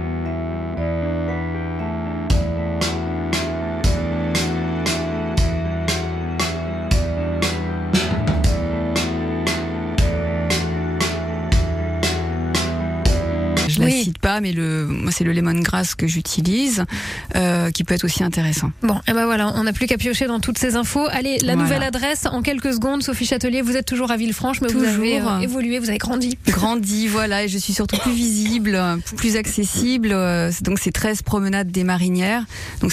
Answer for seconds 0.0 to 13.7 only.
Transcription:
Already playing: fingered electric bass E2, clean electric guitar E3 G3 F#4, vibraphone F#5
0.00 clean electric guitar B3
0.24 clean electric guitar E3, vibraphone E5
0.51 clean electric guitar G3
0.76 fingered electric bass E2, clean electric guitar E3, vibraphone D5
1.02 clean electric guitar D4
1.28 clean electric guitar B4, vibraphone F#5
1.54 clean electric guitar G4
1.79 clean electric guitar A3, vibraphone E5
2.06 clean electric guitar D4
2.30 fingered electric bass E2, clean electric guitar E3, ambient pad E3 D4 F#4 A4, vibraphone D5, kick, closed hi-hat
2.57 clean electric guitar A3
2.81 clean electric guitar F#4, vibraphone F#5, cross-stick, closed hi-hat
3.07 clean electric guitar D4
3.33 clean electric guitar E3, vibraphone E5, cross-stick, closed hi-hat
3.60 clean electric guitar A3
3.84 fingered electric bass E2, clean electric guitar E3, vibraphone D5, kick, closed hi-hat
4.11 clean electric guitar A3
4.35 clean electric guitar F#4, vibraphone F#5, cross-stick, closed hi-hat
4.61 clean electric guitar D4
4.86 clean electric guitar E3, vibraphone E5, cross-stick, closed hi-hat
5.12 clean electric guitar A3
5.37 fingered electric bass E2, clean electric guitar E3, ambient pad G3 B3, vibraphone E5, kick, closed hi-hat
5.65 clean electric guitar G3
5.88 clean electric guitar F#4, vibraphone F#5, cross-stick, closed hi-hat
6.16 clean electric guitar B3
6.40 clean electric guitar E3, vibraphone E5, cross-stick, closed hi-hat
6.67 clean electric guitar G3
6.91 fingered electric bass E2, clean electric guitar E3, ambient pad A4, vibraphone D5, kick, closed hi-hat
7.17 clean electric guitar D4
7.42 clean electric guitar B4, vibraphone F#5, cross-stick, closed hi-hat
7.68 clean electric guitar G4
7.93 clean electric guitar A3, vibraphone E5, snare
8.11 mid tom
8.20 clean electric guitar D4
8.27 floor tom
8.44 fingered electric bass E2, ambient pad E3 D4 F#4, clean electric guitar E3, vibraphone D5, kick, closed hi-hat
8.71 clean electric guitar A3
8.96 clean electric guitar F#4, vibraphone F#5, cross-stick, closed hi-hat
9.21 clean electric guitar D4
9.47 clean electric guitar E3, vibraphone E5, cross-stick, closed hi-hat
9.73 clean electric guitar A3
9.98 fingered electric bass E2, clean electric guitar E3, vibraphone D5, kick, closed hi-hat
10.25 clean electric guitar A3
10.50 clean electric guitar F#4, vibraphone F#5, cross-stick, closed hi-hat
10.76 clean electric guitar D4
11.01 clean electric guitar E3, vibraphone E5, cross-stick, closed hi-hat
11.27 clean electric guitar A3
11.50 fingered electric bass E2, clean electric guitar E3, ambient pad G3 B3, vibraphone E5, kick, closed hi-hat
11.78 clean electric guitar G3
12.03 clean electric guitar F#4, vibraphone F#5, cross-stick, closed hi-hat
12.29 clean electric guitar B3
12.54 clean electric guitar E3, vibraphone E5, cross-stick, closed hi-hat
12.80 clean electric guitar G3
13.05 fingered electric bass E2, clean electric guitar E3, ambient pad A4, vibraphone D5, kick, closed hi-hat
13.32 clean electric guitar D4
13.57 clean electric guitar B4, vibraphone F#5, cross-stick, closed hi-hat

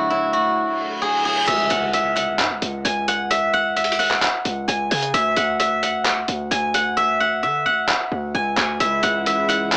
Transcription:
Already playing: string section D3 F#3 A3 E4, guzheng F#4 G#4
0.10 guzheng E4
0.33 guzheng F#4
0.56 reverse cymbal
1.02 guzheng G#4
1.25 guzheng G#4
1.47 808-style bass C#2, guzheng E5, closed hi-hat, crash, impact
1.70 808-style bass C#2, guzheng F#5, closed hi-hat
1.93 guzheng E5, closed hi-hat
2.16 guzheng F#5, closed hi-hat
2.39 808-style bass G#2, clap, closed hi-hat
2.51 808-style bass C#2
2.62 808-style bass C#2, closed hi-hat
2.85 808-style bass C#2, guzheng G#5, closed hi-hat
3.08 guzheng F#5, closed hi-hat
3.31 guzheng E5, closed hi-hat
3.54 guzheng F#5
3.76 guzheng E5, closed hi-hat
3.84 closed hi-hat
3.92 closed hi-hat
3.99 guzheng F#5, open hi-hat
4.11 clap
4.22 clap, closed hi-hat
4.45 808-style bass C#2, closed hi-hat
4.68 808-style bass C#2, guzheng G#5, closed hi-hat
4.91 808-style bass C#3, guzheng G#5, closed hi-hat, open hi-hat
5.03 closed hi-hat
5.14 808-style bass D2, guzheng E5, closed hi-hat
5.36 808-style bass D2, guzheng F#5, closed hi-hat
5.59 guzheng E5, closed hi-hat
5.83 guzheng F#5, closed hi-hat
6.05 clap, closed hi-hat
6.28 808-style bass D2, closed hi-hat
6.51 808-style bass D2, guzheng G#5, closed hi-hat
6.74 guzheng F#5, closed hi-hat
6.97 guzheng E5
7.20 guzheng F#5
7.43 808-style bass D3, guzheng E5
7.66 808-style bass D2, guzheng F#5
7.89 clap
8.12 808-style bass D2
8.35 808-style bass C#2, guzheng G#5
8.57 808-style bass D2, guzheng G#5, clap
8.80 808-style bass C#2, string section C#3 E3 G#3 E4, guzheng E5, closed hi-hat
9.03 808-style bass C#2, guzheng F#5, closed hi-hat
9.26 guzheng E5, closed hi-hat
9.49 guzheng F#5, closed hi-hat
9.72 808-style bass G#2, clap, closed hi-hat

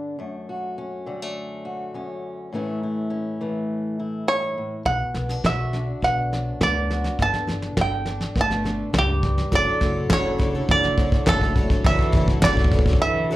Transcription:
Already playing: steel-string acoustic guitar G2 D3 B3 D4 A4
0.19 steel-string acoustic guitar F#2 A3
0.49 steel-string acoustic guitar F#4
0.78 steel-string acoustic guitar C#4
1.06 steel-string acoustic guitar D3 G3
1.22 steel-string acoustic guitar A3
1.65 steel-string acoustic guitar F#4
1.94 steel-string acoustic guitar F#2 C#4
2.53 steel-string acoustic guitar A2 E3 A3 C#4 E4
2.83 steel-string acoustic guitar E4
3.10 steel-string acoustic guitar C#4
3.41 steel-string acoustic guitar E3 A3
3.99 steel-string acoustic guitar E4
4.27 steel-string acoustic guitar G2, five-string banjo C#5
4.58 steel-string acoustic guitar A2
4.85 upright bass B1, steel-string acoustic guitar B2, five-string banjo F#5, kick, snare
5.14 upright bass B1, steel-string acoustic guitar B3, snare
5.29 steel-string acoustic guitar D4, snare
5.44 upright bass B1, steel-string acoustic guitar F#4, five-string banjo E5, kick, snare
5.73 steel-string acoustic guitar D3 D4, snare
6.02 upright bass B1, steel-string acoustic guitar B3, five-string banjo F#5, kick, snare
6.32 steel-string acoustic guitar F#2 D4, snare
6.61 upright bass D2, steel-string acoustic guitar B3, five-string banjo D5, kick, snare
6.90 steel-string acoustic guitar F#4, snare
7.04 snare
7.19 upright bass G1, steel-string acoustic guitar G2 D3 B3 D4 A4, five-string banjo A5, kick, snare
7.33 snare
7.47 upright bass G1, steel-string acoustic guitar D4, snare
7.62 snare
7.77 upright bass G1, steel-string acoustic guitar A4, kick, snare
7.81 five-string banjo G5
8.06 steel-string acoustic guitar D4, snare
8.21 snare
8.35 upright bass G1, cello A3, steel-string acoustic guitar B3, kick, snare
8.41 five-string banjo A5
8.51 snare
8.63 steel-string acoustic guitar D3 D4, snare
8.93 upright bass C#2, cello G2, steel-string acoustic guitar A2, kick, snare
8.98 five-string banjo G4
9.23 steel-string acoustic guitar G2, kick, snare
9.38 snare
9.51 upright bass F#1, felt piano F#1 F#2 F#3 D4 A4 C#5, twelve-string acoustic guitar F#2 F#3 A3 D4 A4 C#5, harmonium F#3 E4 F#4 A4, kick, snare
9.55 cello D3, five-string banjo D5
9.81 upright bass F#1, felt piano F#3 D4 A4 D5, twelve-string acoustic guitar A3 D4 A4 C#5, kick, snare
10.10 upright bass F#1, twelve-string acoustic guitar F#2 F#3 A3 D4 A4 C#5, cello C#3, felt piano F#3 D4 A4 C#5, five-string banjo C#5, kick, snare, clap
10.38 felt piano F#3 D4 A4 C#5, twelve-string acoustic guitar A3 D4 A4 C#5, kick, snare
10.55 twelve-string acoustic guitar A3 D4 A4 C#5
10.68 upright bass F#1, cello D3, felt piano F#3 D4 A4 C#5, five-string banjo D5, kick, snare
10.83 snare
10.98 felt piano F#3 D4 A4 C#5, twelve-string acoustic guitar A3 D4 A4 C#5, kick, snare
11.12 kick
11.26 upright bass F#1, twelve-string acoustic guitar F#2 F#3 A3 D4 A4 C#5, cello A2, felt piano F#3 D4 A4 E5, five-string banjo A4, kick, snare, clap
11.41 twelve-string acoustic guitar A3 D4 A4 C#5, kick
11.55 felt piano F#3 D4 A4 C#5, twelve-string acoustic guitar A3 D4 A4 C#5, kick, snare
11.70 twelve-string acoustic guitar A3 D4 A4 C#5, kick, snare
11.84 upright bass F#1, felt piano F#1 F#2 F#3 D4 A4 C#5, twelve-string acoustic guitar F#2 F#3 A3 D4 A4 C#5, cello E3, five-string banjo E5, kick, snare
11.99 kick
12.12 upright bass F#1, felt piano F#3 D4 A4, twelve-string acoustic guitar A3 D4 A4 C#5, kick, snare
12.17 felt piano E5
12.28 kick
12.42 upright bass F#1, twelve-string acoustic guitar F#2 F#3 A3 D4 A4, cello D3, felt piano F#3 D4 A4 C#5, five-string banjo D5, kick, snare, clap
12.46 twelve-string acoustic guitar C#5
12.57 kick
12.64 kick
12.72 felt piano F#3 D4 A4 B4, twelve-string acoustic guitar A3 D4 A4 C#5, kick, snare
12.79 kick
12.86 twelve-string acoustic guitar A3 D4 A4 C#5, kick
12.93 kick
13.00 cello E3, felt piano F#3 D4 A4 C#5, five-string banjo E5
13.30 felt piano F#3 D4 A4 B4, twelve-string acoustic guitar A3 D4

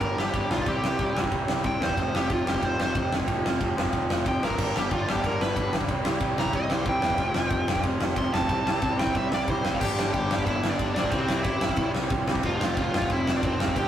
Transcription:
Already playing: overdriven electric guitar G2 D3 G3
0.01 picked electric bass G1, lead electric guitar A#4, kick, ride
0.17 picked electric bass G1, lead electric guitar G4, snare
0.32 picked electric bass G1, overdriven electric guitar G2 D3 G3, kick, ride
0.50 picked electric bass B1, lead electric guitar F4, snare
0.58 kick
0.64 picked electric bass C2, overdriven electric guitar C3 G3 C4, kick, ride
0.68 lead electric guitar G4
0.82 picked electric bass C2, snare
0.99 picked electric bass C2, kick, ride
1.14 picked electric bass C2, overdriven electric guitar C3 G3 C4, snare
1.24 kick
1.32 picked electric bass C2, kick, ride
1.48 picked electric bass C2, snare
1.63 picked electric bass C2, overdriven electric guitar C3 G3 C4, lead electric guitar G5, kick, ride
1.80 picked electric bass E2, lead electric guitar C5, snare
1.89 kick
1.97 picked electric bass F1, overdriven electric guitar F2 C3 F3, kick, ride
2.14 picked electric bass F1, lead electric guitar G4, snare
2.30 picked electric bass F1, lead electric guitar F4, kick, ride
2.46 picked electric bass F1, overdriven electric guitar F2 C3 F3, lead electric guitar G4, snare
2.54 kick
2.62 picked electric bass F1, lead electric guitar C5, kick, ride
2.78 picked electric bass F1, lead electric guitar C5, snare
2.94 picked electric bass F1, overdriven electric guitar F2 C3 F3, kick, ride
3.12 picked electric bass F1, snare
3.20 kick
3.26 picked electric bass F1, overdriven electric guitar F2 C3 F3, kick, ride
3.44 picked electric bass F1, snare
3.61 picked electric bass F1, kick, ride
3.76 picked electric bass F1, overdriven electric guitar F2 C3 F3, snare
3.85 kick
3.93 picked electric bass F1, kick, ride
4.10 picked electric bass F1, snare
4.25 picked electric bass F1, overdriven electric guitar F2 C3 F3, kick, ride
4.29 lead electric guitar G5
4.42 picked electric bass A1, lead electric guitar A#4, snare
4.50 kick
4.58 picked electric bass G1, overdriven electric guitar G2 D3 G3, kick, crash
4.76 picked electric bass G1, lead electric guitar G4, snare
4.91 picked electric bass G1, lead electric guitar F4, kick, ride
5.07 picked electric bass G1, overdriven electric guitar G2 D3 G3, lead electric guitar G4, snare
5.16 kick
5.24 picked electric bass G1, lead electric guitar A#4, kick, ride
5.40 picked electric bass G1, lead electric guitar B4, snare
5.56 picked electric bass G1, overdriven electric guitar G2 D3 G3, kick, ride
5.73 picked electric bass G1, snare
5.81 kick
5.88 picked electric bass C2, overdriven electric guitar C3 G3 C4, kick, ride
6.04 picked electric bass C2, snare
6.20 picked electric bass C2, kick, ride
6.36 picked electric bass C2, overdriven electric guitar G3 C4, lead electric guitar A#5, snare
6.40 overdriven electric guitar C3
6.45 kick
6.53 picked electric bass C2, lead electric guitar D#5, kick, ride
6.70 picked electric bass C2, lead electric guitar C5, snare
6.85 picked electric bass C2, overdriven electric guitar C3 G3 C4, lead electric guitar G5, kick, ride
7.02 picked electric bass E2, snare
7.10 kick
7.17 picked electric bass F1, overdriven electric guitar F2 C3 F3, kick, ride
7.34 picked electric bass F1, snare
7.50 picked electric bass F1, kick, ride
7.67 picked electric bass F1, overdriven electric guitar F2 C3 F3, snare
7.75 kick
7.83 picked electric bass F1, kick, ride
8.00 picked electric bass F1, snare
8.15 picked electric bass F1, overdriven electric guitar F2 C3 F3, lead electric guitar C6, kick, ride
8.33 picked electric bass F1, lead electric guitar A5, snare
8.41 kick
8.47 picked electric bass C2, overdriven electric guitar C3 G3 C4, kick, ride
8.65 picked electric bass C2, snare
8.82 picked electric bass C2, kick, ride
8.97 picked electric bass C2, overdriven electric guitar C3 G3 C4, lead electric guitar G5, snare
9.07 kick
9.15 picked electric bass C2, lead electric guitar E5, kick, ride
9.30 picked electric bass C2, lead electric guitar D5, snare
9.47 picked electric bass C2, overdriven electric guitar C3 G3 C4, lead electric guitar C5, kick, ride
9.64 picked electric bass F1, snare
9.73 lead electric guitar F5, kick
9.79 picked electric bass G1, overdriven electric guitar G2 D3 G3, lead electric guitar G4 G5, kick, crash
9.98 picked electric bass G1, snare
10.13 picked electric bass G1, lead electric guitar G4 G5, kick, ride
10.31 picked electric bass G1, snare
10.39 kick
10.46 picked electric bass G1, lead electric guitar E4 E5, kick, ride
10.64 snare
10.70 lead electric guitar D4 D5
10.79 picked electric bass G1, kick, ride
10.94 picked electric bass D2, overdriven electric guitar G2 D3 G3, lead electric guitar D4 D5, snare
11.04 kick
11.10 picked electric bass C2, overdriven electric guitar C3 G3 C4, lead electric guitar C4 C5, kick, ride
11.29 picked electric bass C2, snare
11.43 picked electric bass A1, lead electric guitar E4 E5, kick, ride
11.61 snare
11.69 kick
11.76 picked electric bass C2, kick, ride
11.95 snare
12.10 picked electric bass C2, kick, ride
12.27 overdriven electric guitar C3 G3 C4, snare
12.35 kick
12.43 picked electric bass F1, overdriven electric guitar F2 C3 F3, lead electric guitar F4 F5, kick, ride
12.59 picked electric bass F1, snare
12.77 picked electric bass F1, lead electric guitar F4 F5, kick, ride
12.92 picked electric bass F1, snare
13.02 kick
13.10 picked electric bass F1, lead electric guitar E4 E5, kick, ride
13.27 snare
13.37 lead electric guitar D4 D5
13.43 picked electric bass F1, lead electric guitar C4 C5, kick, ride
13.59 picked electric bass F1, overdriven electric guitar F2 C3 F3, snare
13.68 kick
13.75 picked electric bass F1, overdriven electric guitar F2 C3 F3, lead electric guitar G4 G5, kick, ride

